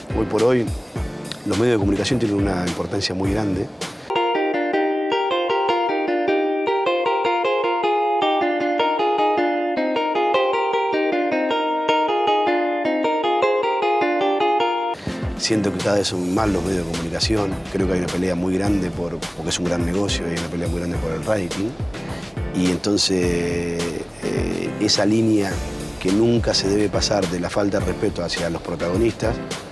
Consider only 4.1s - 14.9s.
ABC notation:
X:1
M:4/4
L:1/8
Q:1/4=155
K:Bbmix
V:1 name="Clean electric guitar"
[FB] [EG] [DF] [EG]2 [GB] [Fc] [GB] | [FB] [EG] [DF] [EG]2 [GB] [Fc] [GB] | [FB] [Ac] [FB] [FA]2 [EG] [DF] [DF] | [EB] [FA] [EA] [DF]2 [CE] [EB] [FA] |
[Gc] [GB] [GB] [EG] [DF] [CE] [EB]2 | [EB] [FA] [EA] [DF]2 [CE] [EB] [FA] | [Ac] [GB] [FA] [DF] [DG] [FA] [FB]2 |]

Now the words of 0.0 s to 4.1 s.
Hoy por hoy, los medios de comunicación tienen una importancia muy grande.